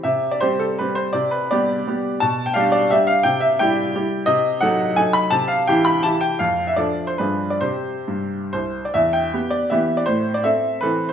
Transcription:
\new Staff \with { instrumentName = "Grand piano" } { \time 3/4 \key c \major \tempo 4 = 166 << { e''8. d''16 c''8 a'8 b'8 c''8 | d''8 b'8 d''2 | a''8. g''16 f''8 d''8 e''8 f''8 | g''8 e''8 g''2 |
ees''4 ges''4 aes''8 b''8 | a''8 f''8 g''8 b''8 a''8 g''8 | f''8. e''16 d''8. c''16 b'8. d''16 | c''2 c''8. d''16 |
e''8 g''4 d''8 e''8. d''16 | c''8. d''16 e''4 b'8. c''16 | } \\ { c4 <g c' g'>4 <g c' g'>4 | c4 <g b g'>4 <g b g'>4 | b,4 <g d' g'>4 <g d' g'>4 | c4 <g e' g'>4 <g e' g'>4 |
c4 <ges ees' a'>4 <ges ees' a'>4 | c4 <e e' g'>4 <e e' g'>4 | f,4 <f d' a'>4 <g, f d' aes'>4 | <c c' g'>4 g,4 c,4 |
e,4 <b g'>4 <e b g'>4 | a,4 <c' a'>4 <e c' a'>4 | } >> }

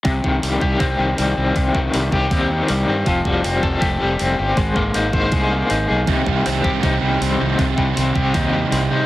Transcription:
<<
  \new Staff \with { instrumentName = "Overdriven electric guitar" } { \time 4/4 \key c \minor \tempo 4 = 159 c8 ees8 g8 g'8 c'8 ees8 g8 c'8 | c8 ees8 g8 g'8 c'8 ees8 g8 c'8 | f8 g8 c'8 a'8 g'8 g8 c'8 g'8 | aes8 bes8 ees'8 c''8 aes'8 bes8 ees'8 aes'8 |
c8 g8 c'8 g'8 ees'8 g8 c'8 ees'8 | c8 g8 c'8 g'8 ees'8 g8 c'8 ees'8 | }
  \new Staff \with { instrumentName = "Distorted electric guitar" } { \clef bass \time 4/4 \key c \minor r1 | r1 | r1 | r1 |
<c ees g c' g'>1~ | <c ees g c' g'>1 | }
  \new Staff \with { instrumentName = "Fingered electric bass" } { \clef bass \time 4/4 \key c \minor c,8 c,8 c,8 c,8 c,8 c,8 c,8 c,8 | c,8 c,8 c,8 c,8 ees,4 c,8 g,8 | f,,8 f,,8 f,,8 f,,8 f,,8 f,,8 f,,8 g,,8 | aes,,8 aes,,8 aes,,8 aes,,8 c,4 aes,,8 b,,8 |
c,8 c,8 c,8 c,8 c,8 c,8 c,8 c,8 | c,8 c,8 c,8 c,8 ees,4 c,8 c8 | }
  \new DrumStaff \with { instrumentName = "Drums" } \drummode { \time 4/4 <hho bd>8 bd8 hho8 bd8 <hho bd>4 hho4 | <hho bd>8 bd8 hho8 bd8 <hho bd>4 hho4 | <hho bd>8 bd8 hho8 bd8 <hho bd>4 hho4 | <hho bd>8 bd8 hho8 bd8 <hho bd>4 hho4 |
<hho bd>8 bd8 hho8 bd8 <hho bd>4 hho4 | <hho bd>8 bd8 hho8 bd8 <hho bd>4 hho4 | }
>>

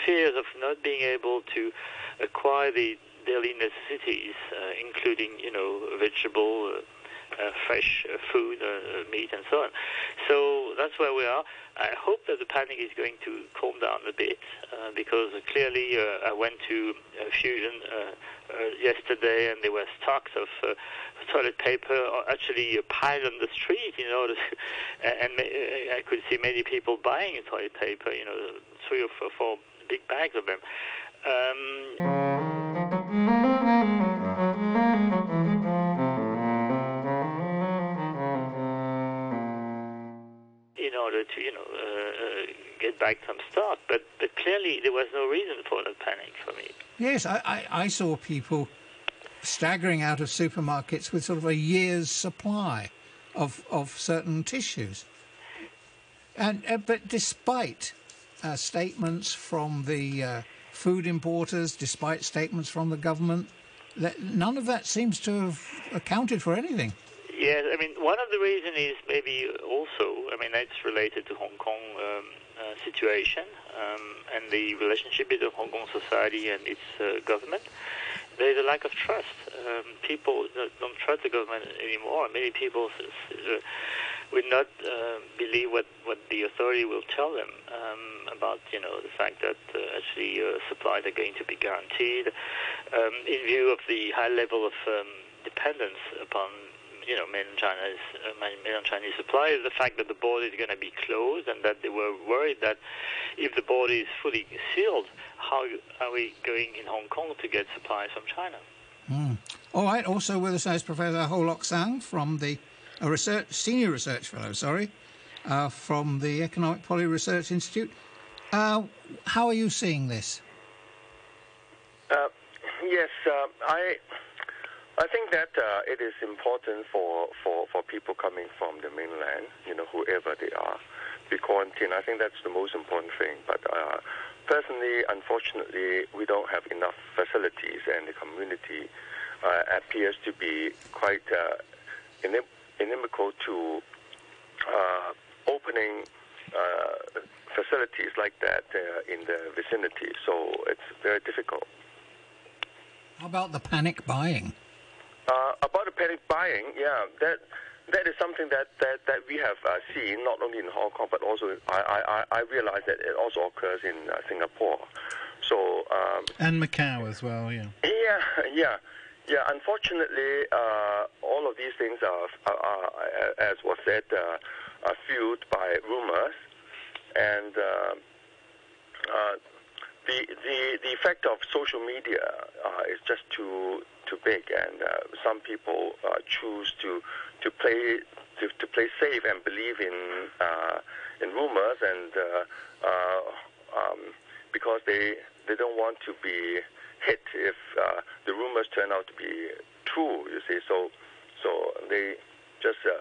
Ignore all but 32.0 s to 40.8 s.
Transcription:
\new Staff \with { instrumentName = "Cello" } { \clef bass \time 3/4 \key bes \minor \tempo 4 = 83 des8 ees8 f16 ges16 aes16 bes16 c'16 bes16 aes16 ges16 | ges,16 ges16 aes16 bes16 aes16 ges16 e16 aes16 f8 c16 a,16 | bes,8 c8 des16 ees16 f16 ges16 f16 ees16 des16 c16 | c4 bes,4 r4 | }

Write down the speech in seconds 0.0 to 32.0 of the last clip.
fears of not being able to acquire the daily necessities, uh, including, you know, vegetable, uh, uh, fresh uh, food, uh, meat, and so on. So that's where we are. I hope that the panic is going to calm down a bit uh, because clearly uh, I went to uh, Fusion yesterday and there were stocks of toilet paper actually piled on the street order to, and I could see many people buying toilet paper, you know, three or four big bags of them. Um,